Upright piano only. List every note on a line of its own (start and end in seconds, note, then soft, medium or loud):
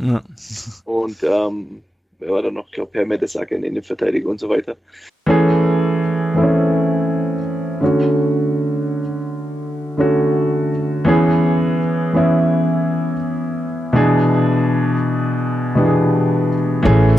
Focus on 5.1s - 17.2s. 5.26 5.99 E3 loud
5.26 5.99 A3 medium
5.26 6.00 C#4 medium
5.26 6.00 G#4 loud
6.34 7.34 E3 medium
6.34 7.35 A3 medium
6.34 6.45 C4 medium
6.34 7.36 E4 medium
6.43 7.39 C#4 medium
7.81 8.99 D3 medium
7.81 8.99 A3 medium
7.81 9.00 C#4 medium
7.81 9.00 F#4 medium
9.97 10.69 D3 medium
9.97 10.70 A3 medium
9.97 10.70 C#4 medium
9.97 10.71 F#4 medium
11.05 11.77 E3 loud
11.05 11.77 B3 medium
11.05 11.78 C#4 medium
11.05 11.79 G#4 loud
12.13 13.13 E3 medium
12.13 13.13 B3 medium
12.13 13.14 C#4 medium
12.13 13.15 E4 medium
13.93 14.93 B2 medium
13.93 14.93 E3 medium
13.93 14.94 B3 medium
13.93 14.94 D4 medium
13.93 14.95 G#4 loud
15.75 16.47 B2 medium
15.75 16.48 E3 medium
15.75 16.48 B3 medium
15.75 16.48 D4 medium
15.75 15.86 G4 medium
15.85 16.52 G#4 medium
16.83 17.19 E3 loud
16.83 17.19 A3 medium
16.83 17.19 C#4 medium
16.83 17.19 G#4 loud